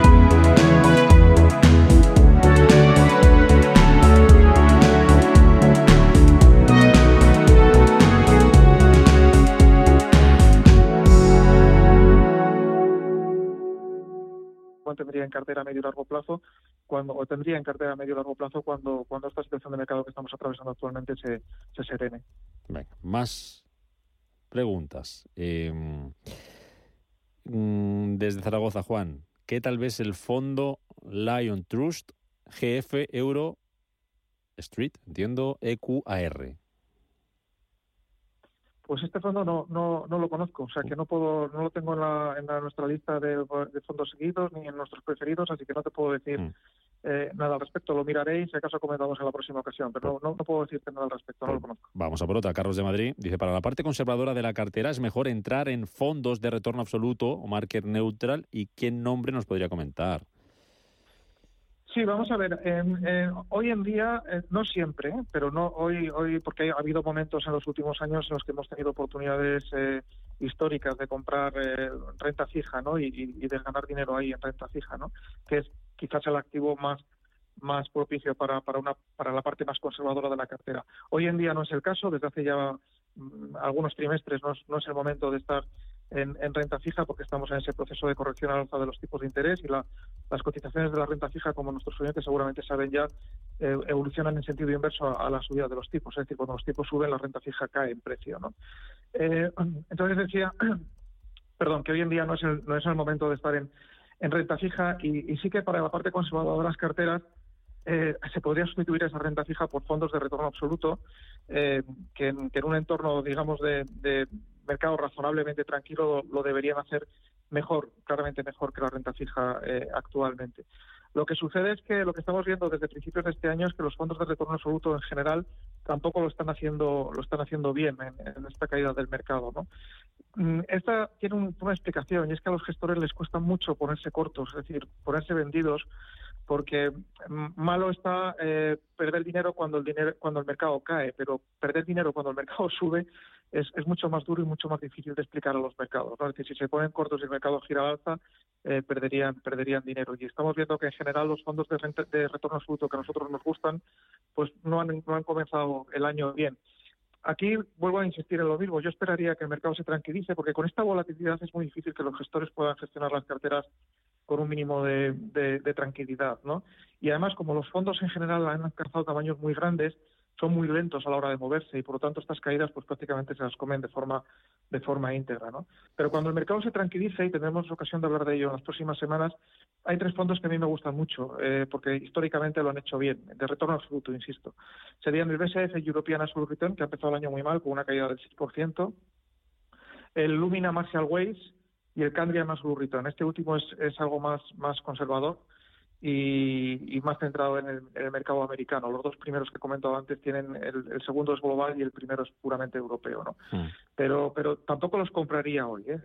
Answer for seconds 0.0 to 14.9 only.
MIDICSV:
0, 0, Header, 1, 5, 480
1, 0, Start_track
1, 0, Key_signature, 3, "minor"
1, 0, Tempo, 530973
1, 38, Time_signature, 4, 2, 24, 8
1, 13432, End_track
2, 0, Start_track
2, 0, Title_t, "Analog polysynth"
2, 0, Program_c, 0, 90
2, 0, Note_on_c, 0, 71, 104
2, 242, Note_off_c, 0, 71, 0
2, 515, Note_on_c, 0, 73, 114
2, 759, Note_on_c, 0, 71, 101
2, 764, Note_off_c, 0, 73, 0
2, 1205, Note_off_c, 0, 71, 0
2, 2198, Note_on_c, 0, 69, 104
2, 2439, Note_on_c, 0, 74, 111
2, 2445, Note_off_c, 0, 69, 0
2, 2685, Note_off_c, 0, 74, 0
2, 2685, Note_on_c, 0, 71, 119
2, 3402, Note_on_c, 0, 69, 99
2, 3423, Note_off_c, 0, 71, 0
2, 3846, Note_off_c, 0, 69, 0
2, 3885, Note_on_c, 0, 68, 101
2, 4123, Note_on_c, 0, 66, 93
2, 4128, Note_off_c, 0, 68, 0
2, 5044, Note_off_c, 0, 66, 0
2, 6040, Note_on_c, 0, 75, 119
2, 6485, Note_off_c, 0, 75, 0
2, 6518, Note_on_c, 0, 71, 92
2, 6626, Note_off_c, 0, 71, 0
2, 6757, Note_on_c, 0, 69, 108
2, 7204, Note_off_c, 0, 69, 0
2, 7238, Note_on_c, 0, 68, 99
2, 7684, Note_off_c, 0, 68, 0
2, 7721, Note_on_c, 0, 66, 108
2, 9123, Note_off_c, 0, 66, 0
2, 9634, Note_on_c, 0, 66, 92
2, 9770, Note_off_c, 0, 66, 0
2, 9992, Note_on_c, 0, 66, 109
2, 13032, Note_off_c, 0, 66, 0
2, 13432, End_track
3, 0, Start_track
3, 0, Title_t, "Analog synth pad"
3, 0, Program_c, 1, 89
3, 0, Note_on_c, 1, 49, 88
3, 0, Note_on_c, 1, 52, 83
3, 0, Note_on_c, 1, 56, 79
3, 0, Note_on_c, 1, 59, 81
3, 0, Note_on_c, 1, 64, 92
3, 1922, Note_off_c, 1, 52, 0
3, 1924, Note_off_c, 1, 49, 0
3, 1924, Note_off_c, 1, 56, 0
3, 1924, Note_off_c, 1, 59, 0
3, 1924, Note_off_c, 1, 64, 0
3, 1960, Note_on_c, 1, 50, 87
3, 1960, Note_on_c, 1, 54, 78
3, 1960, Note_on_c, 1, 61, 81
3, 1960, Note_on_c, 1, 66, 97
3, 1961, Note_on_c, 1, 57, 79
3, 3860, Note_off_c, 1, 66, 0
3, 3880, Note_on_c, 1, 64, 91
3, 5762, Note_off_c, 1, 61, 0
3, 5763, Note_off_c, 1, 50, 0
3, 5763, Note_off_c, 1, 57, 0
3, 5780, Note_off_c, 1, 64, 0
3, 5800, Note_on_c, 1, 57, 78
3, 5800, Note_on_c, 1, 66, 98
3, 5801, Note_on_c, 1, 51, 81
3, 5801, Note_on_c, 1, 59, 76
3, 7682, Note_off_c, 1, 54, 0
3, 7699, Note_off_c, 1, 57, 0
3, 7700, Note_off_c, 1, 51, 0
3, 7700, Note_off_c, 1, 59, 0
3, 7714, Note_on_c, 1, 61, 78
3, 7715, Note_on_c, 1, 56, 82
3, 9603, Note_off_c, 1, 66, 0
3, 9617, Note_off_c, 1, 56, 0
3, 9617, Note_off_c, 1, 61, 0
3, 9634, Note_on_c, 1, 54, 80
3, 9635, Note_on_c, 1, 52, 85
3, 9635, Note_on_c, 1, 57, 78
3, 9635, Note_on_c, 1, 61, 77
3, 9635, Note_on_c, 1, 66, 95
3, 12673, Note_off_c, 1, 54, 0
3, 12674, Note_off_c, 1, 52, 0
3, 12674, Note_off_c, 1, 57, 0
3, 12674, Note_off_c, 1, 61, 0
3, 12674, Note_off_c, 1, 66, 0
3, 13432, End_track
4, 0, Start_track
4, 0, Title_t, "Analog synth bass"
4, 0, Program_c, 2, 38
4, 38, Note_on_c, 2, 40, 100
4, 234, Note_off_c, 2, 40, 0
4, 276, Note_on_c, 2, 40, 88
4, 474, Note_off_c, 2, 40, 0
4, 518, Note_on_c, 2, 40, 100
4, 715, Note_off_c, 2, 40, 0
4, 758, Note_on_c, 2, 40, 101
4, 856, Note_off_c, 2, 40, 0
4, 997, Note_on_c, 2, 40, 93
4, 1194, Note_off_c, 2, 40, 0
4, 1237, Note_on_c, 2, 40, 101
4, 1336, Note_off_c, 2, 40, 0
4, 1477, Note_on_c, 2, 40, 87
4, 1674, Note_off_c, 2, 40, 0
4, 1717, Note_on_c, 2, 40, 80
4, 1816, Note_off_c, 2, 40, 0
4, 1957, Note_on_c, 2, 38, 100
4, 2154, Note_off_c, 2, 38, 0
4, 2198, Note_on_c, 2, 38, 83
4, 2394, Note_off_c, 2, 38, 0
4, 2439, Note_on_c, 2, 38, 98
4, 2635, Note_off_c, 2, 38, 0
4, 2679, Note_on_c, 2, 38, 95
4, 2777, Note_off_c, 2, 38, 0
4, 2917, Note_on_c, 2, 38, 80
4, 3114, Note_off_c, 2, 38, 0
4, 3161, Note_on_c, 2, 38, 100
4, 3257, Note_off_c, 2, 38, 0
4, 3399, Note_on_c, 2, 26, 83
4, 3595, Note_off_c, 2, 26, 0
4, 3640, Note_on_c, 2, 38, 90
4, 3836, Note_off_c, 2, 38, 0
4, 3878, Note_on_c, 2, 38, 98
4, 4074, Note_off_c, 2, 38, 0
4, 4120, Note_on_c, 2, 38, 81
4, 4316, Note_off_c, 2, 38, 0
4, 4359, Note_on_c, 2, 38, 97
4, 4555, Note_off_c, 2, 38, 0
4, 4598, Note_on_c, 2, 38, 104
4, 4696, Note_off_c, 2, 38, 0
4, 4838, Note_on_c, 2, 38, 85
4, 5035, Note_off_c, 2, 38, 0
4, 5079, Note_on_c, 2, 38, 94
4, 5177, Note_off_c, 2, 38, 0
4, 5318, Note_on_c, 2, 26, 82
4, 5514, Note_off_c, 2, 26, 0
4, 5558, Note_on_c, 2, 38, 91
4, 5755, Note_off_c, 2, 38, 0
4, 5798, Note_on_c, 2, 35, 102
4, 5995, Note_off_c, 2, 35, 0
4, 6039, Note_on_c, 2, 35, 85
4, 6235, Note_off_c, 2, 35, 0
4, 6278, Note_on_c, 2, 35, 99
4, 6474, Note_off_c, 2, 35, 0
4, 6518, Note_on_c, 2, 35, 103
4, 6616, Note_off_c, 2, 35, 0
4, 6756, Note_on_c, 2, 35, 82
4, 6954, Note_off_c, 2, 35, 0
4, 6998, Note_on_c, 2, 35, 101
4, 7096, Note_off_c, 2, 35, 0
4, 7238, Note_on_c, 2, 30, 81
4, 7435, Note_off_c, 2, 30, 0
4, 7479, Note_on_c, 2, 35, 88
4, 7675, Note_off_c, 2, 35, 0
4, 7717, Note_on_c, 2, 37, 95
4, 7914, Note_off_c, 2, 37, 0
4, 7957, Note_on_c, 2, 37, 84
4, 8154, Note_off_c, 2, 37, 0
4, 8197, Note_on_c, 2, 37, 102
4, 8394, Note_off_c, 2, 37, 0
4, 8437, Note_on_c, 2, 37, 95
4, 8536, Note_off_c, 2, 37, 0
4, 8676, Note_on_c, 2, 37, 86
4, 8874, Note_off_c, 2, 37, 0
4, 8918, Note_on_c, 2, 37, 94
4, 9016, Note_off_c, 2, 37, 0
4, 9158, Note_on_c, 2, 37, 95
4, 9355, Note_off_c, 2, 37, 0
4, 9397, Note_on_c, 2, 32, 98
4, 9594, Note_off_c, 2, 32, 0
4, 9637, Note_on_c, 2, 30, 93
4, 9771, Note_off_c, 2, 30, 0
4, 9997, Note_on_c, 2, 30, 96
4, 11041, Note_off_c, 2, 30, 0
4, 13432, End_track
5, 0, Start_track
5, 0, Title_t, "Drums"
5, 37, Note_on_c, 9, 42, 88
5, 38, Note_on_c, 9, 36, 127
5, 127, Note_off_c, 9, 42, 0
5, 128, Note_off_c, 9, 36, 0
5, 277, Note_on_c, 9, 42, 66
5, 368, Note_off_c, 9, 42, 0
5, 397, Note_on_c, 9, 42, 66
5, 488, Note_off_c, 9, 42, 0
5, 518, Note_on_c, 9, 38, 127
5, 518, Note_on_c, 9, 42, 93
5, 608, Note_off_c, 9, 38, 0
5, 608, Note_off_c, 9, 42, 0
5, 757, Note_on_c, 9, 46, 72
5, 847, Note_off_c, 9, 46, 0
5, 877, Note_on_c, 9, 42, 63
5, 967, Note_off_c, 9, 42, 0
5, 996, Note_on_c, 9, 42, 101
5, 997, Note_on_c, 9, 36, 126
5, 1087, Note_off_c, 9, 42, 0
5, 1088, Note_off_c, 9, 36, 0
5, 1235, Note_on_c, 9, 42, 67
5, 1325, Note_off_c, 9, 42, 0
5, 1356, Note_on_c, 9, 42, 69
5, 1446, Note_off_c, 9, 42, 0
5, 1476, Note_on_c, 9, 38, 127
5, 1476, Note_on_c, 9, 42, 94
5, 1567, Note_off_c, 9, 38, 0
5, 1567, Note_off_c, 9, 42, 0
5, 1716, Note_on_c, 9, 46, 76
5, 1717, Note_on_c, 9, 36, 110
5, 1806, Note_off_c, 9, 46, 0
5, 1807, Note_off_c, 9, 36, 0
5, 1837, Note_on_c, 9, 42, 64
5, 1927, Note_off_c, 9, 42, 0
5, 1956, Note_on_c, 9, 42, 89
5, 1957, Note_on_c, 9, 36, 124
5, 2046, Note_off_c, 9, 42, 0
5, 2047, Note_off_c, 9, 36, 0
5, 2197, Note_on_c, 9, 42, 65
5, 2287, Note_off_c, 9, 42, 0
5, 2317, Note_on_c, 9, 42, 67
5, 2407, Note_off_c, 9, 42, 0
5, 2437, Note_on_c, 9, 38, 122
5, 2437, Note_on_c, 9, 42, 86
5, 2527, Note_off_c, 9, 38, 0
5, 2527, Note_off_c, 9, 42, 0
5, 2678, Note_on_c, 9, 46, 79
5, 2768, Note_off_c, 9, 46, 0
5, 2797, Note_on_c, 9, 42, 60
5, 2888, Note_off_c, 9, 42, 0
5, 2917, Note_on_c, 9, 36, 126
5, 2918, Note_on_c, 9, 42, 93
5, 3008, Note_off_c, 9, 36, 0
5, 3008, Note_off_c, 9, 42, 0
5, 3157, Note_on_c, 9, 42, 65
5, 3248, Note_off_c, 9, 42, 0
5, 3277, Note_on_c, 9, 42, 65
5, 3367, Note_off_c, 9, 42, 0
5, 3398, Note_on_c, 9, 38, 124
5, 3398, Note_on_c, 9, 42, 87
5, 3488, Note_off_c, 9, 38, 0
5, 3488, Note_off_c, 9, 42, 0
5, 3639, Note_on_c, 9, 46, 85
5, 3729, Note_off_c, 9, 46, 0
5, 3760, Note_on_c, 9, 42, 63
5, 3850, Note_off_c, 9, 42, 0
5, 3878, Note_on_c, 9, 36, 115
5, 3879, Note_on_c, 9, 42, 89
5, 3968, Note_off_c, 9, 36, 0
5, 3970, Note_off_c, 9, 42, 0
5, 4119, Note_on_c, 9, 42, 66
5, 4209, Note_off_c, 9, 42, 0
5, 4240, Note_on_c, 9, 42, 64
5, 4330, Note_off_c, 9, 42, 0
5, 4357, Note_on_c, 9, 38, 118
5, 4357, Note_on_c, 9, 42, 92
5, 4448, Note_off_c, 9, 38, 0
5, 4448, Note_off_c, 9, 42, 0
5, 4599, Note_on_c, 9, 46, 80
5, 4689, Note_off_c, 9, 46, 0
5, 4718, Note_on_c, 9, 42, 60
5, 4808, Note_off_c, 9, 42, 0
5, 4838, Note_on_c, 9, 36, 115
5, 4839, Note_on_c, 9, 42, 95
5, 4928, Note_off_c, 9, 36, 0
5, 4929, Note_off_c, 9, 42, 0
5, 5079, Note_on_c, 9, 42, 68
5, 5170, Note_off_c, 9, 42, 0
5, 5198, Note_on_c, 9, 42, 65
5, 5288, Note_off_c, 9, 42, 0
5, 5317, Note_on_c, 9, 38, 122
5, 5317, Note_on_c, 9, 42, 92
5, 5407, Note_off_c, 9, 38, 0
5, 5407, Note_off_c, 9, 42, 0
5, 5557, Note_on_c, 9, 46, 84
5, 5558, Note_on_c, 9, 36, 101
5, 5647, Note_off_c, 9, 46, 0
5, 5648, Note_off_c, 9, 36, 0
5, 5676, Note_on_c, 9, 42, 60
5, 5766, Note_off_c, 9, 42, 0
5, 5796, Note_on_c, 9, 42, 93
5, 5798, Note_on_c, 9, 36, 115
5, 5887, Note_off_c, 9, 42, 0
5, 5888, Note_off_c, 9, 36, 0
5, 6039, Note_on_c, 9, 42, 68
5, 6129, Note_off_c, 9, 42, 0
5, 6159, Note_on_c, 9, 42, 70
5, 6249, Note_off_c, 9, 42, 0
5, 6278, Note_on_c, 9, 38, 114
5, 6278, Note_on_c, 9, 42, 91
5, 6368, Note_off_c, 9, 38, 0
5, 6368, Note_off_c, 9, 42, 0
5, 6518, Note_on_c, 9, 46, 81
5, 6609, Note_off_c, 9, 46, 0
5, 6638, Note_on_c, 9, 42, 61
5, 6728, Note_off_c, 9, 42, 0
5, 6757, Note_on_c, 9, 36, 122
5, 6757, Note_on_c, 9, 42, 94
5, 6847, Note_off_c, 9, 42, 0
5, 6848, Note_off_c, 9, 36, 0
5, 6996, Note_on_c, 9, 42, 66
5, 7086, Note_off_c, 9, 42, 0
5, 7116, Note_on_c, 9, 42, 68
5, 7206, Note_off_c, 9, 42, 0
5, 7236, Note_on_c, 9, 38, 112
5, 7236, Note_on_c, 9, 42, 91
5, 7326, Note_off_c, 9, 38, 0
5, 7326, Note_off_c, 9, 42, 0
5, 7476, Note_on_c, 9, 46, 84
5, 7566, Note_off_c, 9, 46, 0
5, 7596, Note_on_c, 9, 42, 67
5, 7686, Note_off_c, 9, 42, 0
5, 7717, Note_on_c, 9, 36, 114
5, 7717, Note_on_c, 9, 42, 92
5, 7808, Note_off_c, 9, 36, 0
5, 7808, Note_off_c, 9, 42, 0
5, 7957, Note_on_c, 9, 42, 70
5, 8048, Note_off_c, 9, 42, 0
5, 8078, Note_on_c, 9, 38, 38
5, 8078, Note_on_c, 9, 42, 68
5, 8168, Note_off_c, 9, 38, 0
5, 8168, Note_off_c, 9, 42, 0
5, 8195, Note_on_c, 9, 38, 116
5, 8195, Note_on_c, 9, 42, 97
5, 8286, Note_off_c, 9, 38, 0
5, 8286, Note_off_c, 9, 42, 0
5, 8437, Note_on_c, 9, 36, 60
5, 8437, Note_on_c, 9, 46, 81
5, 8527, Note_off_c, 9, 46, 0
5, 8528, Note_off_c, 9, 36, 0
5, 8558, Note_on_c, 9, 42, 63
5, 8648, Note_off_c, 9, 42, 0
5, 8676, Note_on_c, 9, 42, 96
5, 8677, Note_on_c, 9, 36, 119
5, 8766, Note_off_c, 9, 42, 0
5, 8767, Note_off_c, 9, 36, 0
5, 8918, Note_on_c, 9, 42, 74
5, 9008, Note_off_c, 9, 42, 0
5, 9037, Note_on_c, 9, 42, 70
5, 9127, Note_off_c, 9, 42, 0
5, 9157, Note_on_c, 9, 38, 113
5, 9157, Note_on_c, 9, 42, 92
5, 9248, Note_off_c, 9, 38, 0
5, 9248, Note_off_c, 9, 42, 0
5, 9397, Note_on_c, 9, 36, 101
5, 9397, Note_on_c, 9, 46, 89
5, 9488, Note_off_c, 9, 36, 0
5, 9488, Note_off_c, 9, 46, 0
5, 9518, Note_on_c, 9, 42, 66
5, 9608, Note_off_c, 9, 42, 0
5, 9637, Note_on_c, 9, 36, 117
5, 9638, Note_on_c, 9, 38, 86
5, 9727, Note_off_c, 9, 36, 0
5, 9728, Note_off_c, 9, 38, 0
5, 9996, Note_on_c, 9, 49, 93
5, 9997, Note_on_c, 9, 36, 112
5, 10086, Note_off_c, 9, 49, 0
5, 10087, Note_off_c, 9, 36, 0
5, 13432, End_track
0, 0, End_of_file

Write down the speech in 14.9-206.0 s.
mantendría en cartera a medio y largo plazo, cuando, o tendría en cartera a medio y largo plazo cuando, cuando esta situación de mercado que estamos atravesando actualmente se, se serene. Venga, más preguntas. Mm, desde Zaragoza, Juan, ¿qué tal vez el fondo Lion Trust GF Euro Street, entiendo, EQAR? Pues este fondo no, no, no lo conozco, o sea que no puedo, no lo tengo en, la, en nuestra lista de, fondos seguidos ni en nuestros preferidos, así que no te puedo decir mm. Eh, nada al respecto. Lo miraré y si acaso comentamos en la próxima ocasión, pero no, no, puedo decirte nada al respecto, no lo conozco. Vamos a por otra. Carlos de Madrid dice, para la parte conservadora de la cartera es mejor entrar en fondos de retorno absoluto o market neutral y qué nombre nos podría comentar. Sí, vamos a ver. hoy en día, eh, no siempre, pero no hoy, hoy porque ha habido momentos en los últimos años en los que hemos tenido oportunidades eh, históricas de comprar renta fija, ¿no? Y, y, de ganar dinero ahí en renta fija, ¿no? Que es quizás el activo más más propicio para, para, una, para la parte más conservadora de la cartera. Hoy en día no es el caso, desde hace ya mm, algunos trimestres no es, no es el momento de estar en, renta fija porque estamos en ese proceso de corrección al alza de los tipos de interés y las cotizaciones de la renta fija, como nuestros oyentes seguramente saben ya, eh, evolucionan en sentido inverso a, la subida de los tipos. Es decir, cuando los tipos suben, la renta fija cae en precio. ¿no? Eh, entonces decía, perdón, que hoy en día no es el, no es el momento de estar en, en renta fija y, sí que para la parte conservadora de las carteras eh, se podría sustituir esa renta fija por fondos de retorno absoluto que, en, un entorno, digamos, de, mercado razonablemente tranquilo lo, deberían hacer mejor, claramente mejor que la renta fija eh, actualmente. Lo que sucede es que lo que estamos viendo desde principios de este año es que los fondos de retorno absoluto en general tampoco lo están haciendo lo están haciendo bien en, esta caída del mercado, ¿no? Mm, esta tiene una explicación y es que a los gestores les cuesta mucho ponerse cortos, es decir, ponerse vendidos, porque mm, malo está eh, perder dinero cuando el dinero cuando el mercado cae, pero perder dinero cuando el mercado sube es, es, mucho más duro y mucho más difícil de explicar a los mercados. Es decir, si se ponen cortos y el mercado gira al alza, eh, perderían, perderían dinero. Y estamos viendo que en general los fondos de, de retorno absoluto que a nosotros nos gustan, pues no han, no han comenzado el año bien. Aquí vuelvo a insistir en lo mismo. Yo esperaría que el mercado se tranquilice porque con esta volatilidad es muy difícil que los gestores puedan gestionar las carteras con un mínimo de, de tranquilidad, ¿no? Y además, como los fondos en general han alcanzado tamaños muy grandes, son muy lentos a la hora de moverse y por lo tanto estas caídas pues prácticamente se las comen de forma de forma íntegra, ¿no? Pero cuando el mercado se tranquilice y tendremos ocasión de hablar de ello en las próximas semanas, hay tres fondos que a mí me gustan mucho eh, porque históricamente lo han hecho bien, de retorno absoluto, insisto. Serían el BSF European Absolute Return que ha empezado el año muy mal con una caída del 6%, el Lumina Marshall Ways y el Candrian Absolute Return. Este último es, es algo más más conservador y, más centrado en el, mercado americano. Los dos primeros que he comentado antes tienen, el, segundo es global y el primero es puramente europeo, ¿no? Hmm. Pero, pero tampoco los compraría hoy, ¿eh?